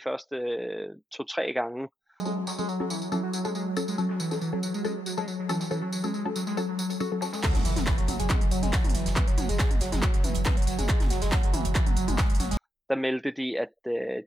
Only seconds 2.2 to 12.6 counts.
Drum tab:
CC |--------------------------------|--------------------------------|--------------------------------|x-------------------------------|
HH |----------x-----------x---------|--------------x-----------------|----------------------x---------|x-x-o-x-o-x-o-x-x-x-o-x-x-xxo-x-|
TB |x---x-x-x---x-x-x---x-x-x---x-x-|x---x-x-x---x-x-x---x-x-x---x-x-|x---x-x-x---x-x-x---x-x-x---x-x-|----x-x-----x-x-x---x-x-x---x-x-|
SH |x---------------x-------x-------|x-------x-------x-------x-------|----x---x---x---x---x---x-------|x---x---x---x---x---x---x---x---|
CP |--------------------------------|--------------------------------|--------------------------------|x-------x-------x-------x-------|
SD |----o---------------------------|--o-o-o---------------------o-o-|------------o-o-------------o-o-|--o-o-o-o---------------o---o-o-|
T2 |--------------------------------|--------------------------------|--------------------------------|--o---o-----o---o-----o---o-----|
BD |--------------------------------|--------------------------------|--------------------------------|o-------o-------o-------o-------|

CC |--------------------------------|--------------------------------|
HH |x-x-o-x-x-x-o-x-x-x-o-x-x-xxo-x-|x-x-o-x-o-x-o-x-x-x-o-x-x-xxo-x-|
TB |----x-x-----x-x-----x-x-x---x-x-|----x-x-----x-x-x---x-x-----x-x-|
SH |x---x---x---x---x---x---x---x---|x---x---x---x---x---x---x---x---|
CP |x-------x-------x-------x-------|x-------x-------x-------x-------|
SD |--------o---o-o---------o-------|--o-o-o-o---------------o---o-o-|
T2 |o---o-----o---o-----o---o-----o-|--o-----o---o-----o---o-----o---|
BD |o-------o-------o-------o-------|o-------o-------o-------o-------|